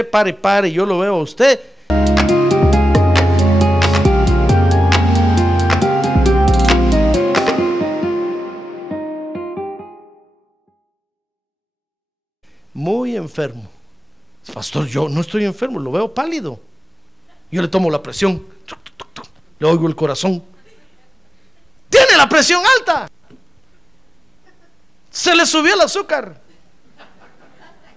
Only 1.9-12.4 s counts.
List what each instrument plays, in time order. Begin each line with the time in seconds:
Already playing: 808-style bass C#2, analog synth pad C#3 G#3 F4, nylon-string guitar D#4, soft synth lead F5
2.07 closed hi-hat
2.18 clap
2.29 nylon-string guitar F4, soft synth lead D#5, closed hi-hat
2.51 nylon-string guitar G4, closed hi-hat
2.62 808-style bass C#2
2.73 nylon-string guitar G#4, soft synth lead F5, closed hi-hat
2.95 808-style bass F2, soft synth lead D#5, cross-stick, closed hi-hat
3.17 clap, closed hi-hat
3.39 soft synth lead C#5, closed hi-hat
3.61 nylon-string guitar G#4, closed hi-hat
3.83 clap, closed hi-hat, open hi-hat
3.95 clap, closed hi-hat
4.05 808-style bass A#1, analog synth pad A#3, nylon-string guitar G4, soft synth lead F5, closed hi-hat
4.27 808-style bass A#1, nylon-string guitar F4, closed hi-hat
4.49 808-style bass F2, nylon-string guitar G4, soft synth lead G5, closed hi-hat
4.71 soft synth lead G#5, closed hi-hat
4.93 clap, closed hi-hat
5.15 soft synth lead G5, closed hi-hat
5.37 nylon-string guitar F4, closed hi-hat
5.59 closed hi-hat
5.71 clap
5.82 analog synth pad C4, nylon-string guitar G4, soft synth lead F5, closed hi-hat
6.04 nylon-string guitar G#4, closed hi-hat
6.15 808-style bass A#1
6.26 nylon-string guitar G4, soft synth lead G5, closed hi-hat
6.37 808-style bass C#2
6.48 808-style bass A#1, soft synth lead F5, closed hi-hat
6.54 closed hi-hat
6.59 closed hi-hat
6.65 closed hi-hat
6.70 nylon-string guitar F4, clap, closed hi-hat
6.92 808-style bass G#1, nylon-string guitar D#4, soft synth lead D#5, closed hi-hat
7.04 808-style bass A#1
7.14 nylon-string guitar F4, soft synth lead C#5, closed hi-hat
7.36 nylon-string guitar G4, soft synth lead D#5, clap, open hi-hat
7.48 cross-stick, clap
7.58 nylon-string guitar F4
7.80 nylon-string guitar D#4
8.03 nylon-string guitar F4
8.91 nylon-string guitar D#4
9.35 nylon-string guitar F4
9.57 nylon-string guitar G4
9.79 nylon-string guitar G#4
10.67 nylon-string guitar G#4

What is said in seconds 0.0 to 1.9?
Pare, pare, yo lo veo a usted